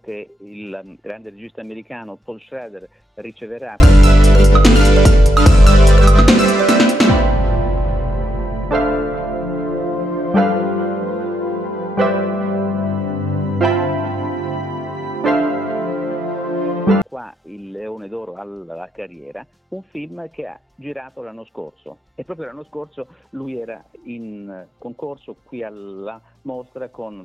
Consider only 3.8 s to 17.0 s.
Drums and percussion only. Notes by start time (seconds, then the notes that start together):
3.83 kick, closed hi-hat, crash
4.04 closed hi-hat
4.24 closed hi-hat
4.44 closed hi-hat
4.55 high woodblock
4.65 snare, closed hi-hat, crash
4.85 closed hi-hat
5.05 kick, closed hi-hat
5.26 closed hi-hat
5.37 high woodblock
5.46 kick, closed hi-hat, crash
5.67 closed hi-hat
5.87 closed hi-hat
6.07 closed hi-hat, high woodblock
6.19 snare, high woodblock
6.28 snare, closed hi-hat, crash
6.48 closed hi-hat
6.69 snare, closed hi-hat
6.80 snare
6.89 closed hi-hat
7.00 snare